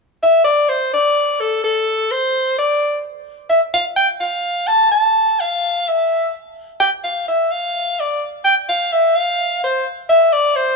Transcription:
soprano saxophone
0.23 E5
0.44 D5
0.69 C5
0.94 D5
1.41 A4
1.64 A4
2.11 C5
2.59 D5
3.50 E5
3.74 F5
3.97 G5
4.20 F5
4.67 A5
4.91 A5
5.40 F5
5.88 E5
6.80 G5
7.04 F5
7.28 E5
7.51 F5
8.00 D5
8.45 G5
8.69 F5
8.92 E5
9.15 F5
9.64 C5
10.10 E5
10.33 D5
10.56 C5

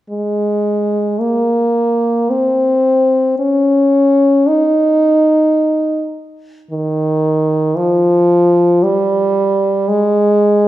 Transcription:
french horn
0.10 G#3
1.21 A#3
2.30 C4
3.39 C#4
4.48 D#4
6.71 D#3
7.76 F3
8.83 G3
9.88 G#3

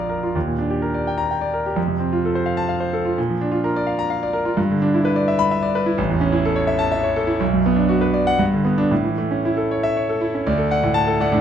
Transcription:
grand piano
Already playing: A#1 F2 D4 F4 A#4 F5 A#5
0.00 D5
0.10 A#4
0.23 F4
0.35 D#2
0.47 A#2
0.59 D4
0.70 G4
0.82 A#4
0.94 D5
1.07 G5
1.18 A#5
1.31 G5
1.41 D5
1.54 A#4
1.66 G4
1.76 F2
1.87 C3
2.00 C4
2.13 F4
2.25 A4
2.35 C5
2.46 F5
2.57 A5
2.69 F5
2.80 C5
2.93 A4
3.05 F4
3.18 A#2
3.29 F3
3.41 D4
3.52 F4
3.64 A#4
3.76 D5
3.87 F5
3.99 A#5
4.10 F5
4.23 D5
4.33 A#4
4.45 F4
4.57 G2
4.71 D3
4.82 D4
4.94 E4
5.05 B4
5.16 D5
5.28 E5
5.39 B5
5.51 E5
5.63 D5
5.75 B4
5.86 E4
5.98 A1
6.10 E2
6.21 C#4
6.32 E4
6.45 A4
6.56 C#5
6.67 E5
6.79 A5
6.92 E5
7.03 C#5
7.16 A4
7.27 E4
7.40 B1
7.53 F#2
7.66 B3
7.76 D4
7.89 F#4
8.01 B4
8.14 D5
8.27 F#5
8.39 G2
8.53 D3
8.65 B3
8.78 D4
8.91 A2
9.05 E3
9.18 A3
9.31 C#4
9.45 E4
9.57 A4
9.71 C#5
9.83 E5
9.96 C#5
10.09 A4
10.21 E4
10.34 C#4
10.47 D2 D5
10.58 A4
10.71 D5 F#5
10.83 A2
10.94 A5
11.07 A4
11.20 A3 D5 F#5
11.32 A2 D4

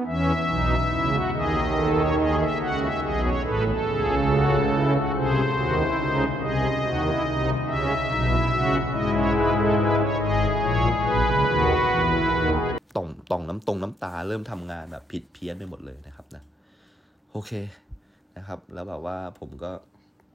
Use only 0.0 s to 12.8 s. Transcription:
pipe organ
0.06 E2 E3 C#4 E5
0.48 B1 B2 D#4
0.91 C#2 C#3 E4
1.12 F#4
1.34 D#2 D#3 G#4 D#5
1.76 A4
1.97 C#5
2.18 G#4 D#5
2.40 E5
2.62 C#2 C#3 F#4 F#5
2.82 E5
3.03 B1 B2 G#4 D#5
3.24 C#5
3.45 A1 A2 A4 B4
3.66 A4
3.89 C#2 C#3 G#4
4.30 F#4
4.73 E4
4.94 F#4
5.16 C2 C3 G#4 C5
5.57 D#2 D#3 F#4
5.79 E4
5.99 C#2 C#3 D#4
6.42 C2 C3 G#4 D#5
6.84 D#2 D#3 F#4
7.04 E4
7.25 C2 C3 D#4
7.66 C#2 C#3 C#4 E5
8.09 B1 B2 D#4
8.29 E4
8.51 C#2 C#3 F#4
8.93 G#2 G#3 E4 D#5
9.15 C#5
9.35 B4
9.57 A4
9.78 B4
10.00 C#5
10.20 G#1 G#2 G#4 D#5
10.62 A#1 A#2 C#5
11.04 B1 B2 B4
11.26 C#2 C#3
11.47 D#2 D#3 F#4
11.90 E2 E3
12.10 E4
12.31 D#2 D#3 F#4
12.53 G#4
12.73 C#2 C#3 A#4

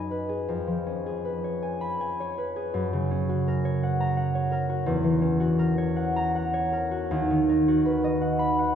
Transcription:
harp
Already playing: F#2 F#3 D#4 F#4 G#4 D#5 F#5 G#5 B5
0.11 B4
0.29 G#4
0.49 F2
0.67 F3
0.87 C#4
1.06 G#4
1.25 B4
1.44 C#5
1.62 G#5
1.81 B5
2.00 G#5
2.20 C#5
2.38 B4
2.56 G#4
2.74 F#2
2.93 C#3
3.11 C#4
3.29 F#4
3.48 A#4
3.65 C#5
3.83 F#5
4.00 A#5
4.17 F#5
4.35 C#5
4.52 A#4
4.69 F#4
4.86 E2
5.04 E3
5.22 C#4
5.40 F#4
5.59 A#4
5.78 C#5
5.96 F#5
6.16 A#5
6.35 F#5
6.53 C#5
6.72 A#4
6.91 F#4
7.11 D#2
7.30 D#3
7.49 D#4
7.68 F#4
7.85 B4
8.04 D#5
8.21 F#5
8.39 B5
8.59 F#5

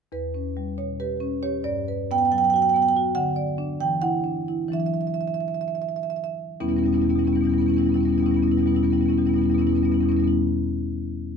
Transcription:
marimba
0.12 E2 B4
0.34 C#4
0.57 G3
0.78 B2 C#5
1.00 G4 B4
1.20 C#4
1.43 G4 C#5
1.64 G2 D5
1.88 B4
2.11 B3 G5
2.18 G5
2.25 G5
2.32 F#3 G5
2.38 G5
2.44 G5
2.50 F#4 G5
2.56 G5
2.62 G5
2.69 G5
2.74 B3 G5
2.82 G5
2.89 G5
2.97 F#4
3.15 D3 F#5
3.36 D5
3.58 D4
3.80 E3 G5
4.02 E4 F#5
4.24 D4
4.48 E4
4.68 E3 F#3 D4
4.73 E5
4.80 E5
4.86 E5
4.94 E5
5.01 E5
5.07 E5
5.14 E5
5.21 E5
5.28 E5
5.34 E5
5.40 E5
5.48 E5
5.54 E5
5.61 E5
5.68 E5
5.75 E5
5.82 E5
5.89 E5
5.96 E5
6.03 E5
6.10 E5
6.16 E5
6.24 E5
6.60 E2 B2 G3 B3 C#4 E4
6.68 E2 B2 G3 B3 C#4 E4
6.76 B2 G3 B3 C#4 E4
6.83 E2 G3 B3 C#4 E4
6.88 B2
6.93 E2 G3 B3 C#4 E4
6.98 B2 C#4 E4
7.02 E2 G3 B3
7.07 B2 B3 C#4 E4
7.11 G3
7.15 E2 B2 G3 B3 C#4 E4
7.24 E2 B2 G3 B3 C#4 E4
7.33 E2 B2 G3 B3 C#4 E4
7.41 B2 G3 B3 C#4
7.45 E2 E4
7.50 B2 G3 B3 C#4 E4
7.55 E2 B3
7.60 B2 G3 C#4 E4
7.66 E2 B3 C#4
7.70 B2 G3 E4
7.74 E2 B3 C#4
7.78 B2 G3 B3 E4
7.84 E2 G3 C#4 E4
7.89 B2 B3 C#4
7.94 E2 G3 B3 E4
7.99 B2 C#4
8.03 E2 G3 B3 E4
8.07 B2 C#4 E4
8.13 B2 G3 B3
8.18 E2 B3 C#4 E4
8.23 B2 G3 C#4 E4
8.28 E2 G3 B3
8.34 B2 B3 C#4 E4
8.38 E2 G3
8.42 B2 B3 C#4 E4
8.48 E2 G3 C#4 E4
8.52 B2 B3
8.57 E2 G3 B3 C#4 E4
8.63 B2 G3
8.67 B3 C#4 E4
8.72 E2 B2 G3 B3
8.76 C#4 E4
8.81 E2 B2 G3 B3 C#4 E4
8.90 B2 G3 B3 C#4 E4
8.94 E2 B3
9.00 B2 G3 C#4 E4
9.06 E2 B2 G3 B3 C#4
9.10 B3 E4
9.18 E2 B2 G3 C#4 E4
9.22 B3 C#4
9.26 E2 B2 G3 B3 E4
9.33 B2 G3 C#4 E4
9.38 E2 G3 B3 C#4
9.44 B2 B3 E4
9.49 E2 G3 C#4 E4
9.54 B2 B3 C#4
9.59 E2 G3 B3 E4
9.64 B2 G3 C#4 E4
9.69 E2 B2 B3
9.75 G3 B3 C#4 E4
9.81 E2 B2 G3 C#4 E4
9.85 B2 B3
9.92 E2 G3 B3 C#4 E4
9.97 B2 G3 B3 C#4
10.03 E2 B2 E4
10.09 E2 G3 B3 C#4 E4
10.13 B2 B3 C#4
10.19 E2 B2 G3 E4
10.24 G3 B3 C#4 E4

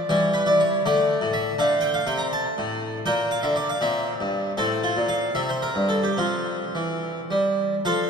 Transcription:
harpsichord
0.09 E3 G3 C#5
0.34 B4
0.46 E4 D5
0.60 C#5
0.86 D3 A3 D5
1.21 A2
1.33 E5
1.58 D3 A3 F5
1.81 G5
1.94 F5
2.07 C3 G5
2.18 A#5
2.33 A5
2.58 A2
3.06 A#2 A#3 G5
3.31 F5
3.43 D3 E5
3.56 D5
3.69 F5
3.81 A#2 C4 E5
4.20 G2
4.57 A2 C4 A4
4.84 F4
4.96 A#2
5.08 F5
5.35 C3 C4 E5
5.49 C5
5.62 A#4
5.75 G2
5.89 A4
6.03 G4
6.17 F3 C4 F4
6.75 E3
7.31 G3
7.85 F3 A4 C5 F5

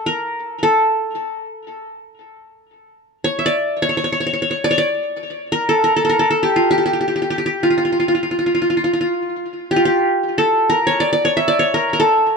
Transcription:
qanun
Already playing: A4
0.06 A#4
0.63 A4
3.24 C#5
3.39 E5
3.46 D5
3.82 C#5
3.89 C#5
3.97 C#5
4.04 C#5
4.12 C#5
4.20 C#5
4.27 C#5
4.33 C#5
4.42 C#5
4.51 C#5
4.64 D5
4.71 C#5
4.78 D5
5.52 A#4
5.69 A4
5.84 A#4
5.96 A4
6.05 A4
6.10 A#4
6.19 A4
6.31 A4
6.43 G4
6.56 F4
6.71 G4
6.78 G4
6.86 G4
6.93 G4
7.01 G4
7.08 G4
7.16 G4
7.22 G4
7.30 G4
7.38 G4
7.46 G4
7.63 F4
7.70 F4
7.78 F4
7.85 F4
7.92 F4
8.00 F4
8.08 F4
8.15 F4
8.23 F4
8.31 F4
8.39 F4
8.46 F4
8.55 F4
8.62 F4
8.70 F4
8.77 F4
8.84 F4
8.93 F4
9.01 F4
9.71 G4
9.76 F4
9.85 G4
10.38 A4
10.70 A#4
10.87 C#5
11.00 D5
11.13 D5
11.25 C#5
11.37 E5
11.48 D5
11.59 C#5
11.74 A#4
11.93 A#4
12.00 A4

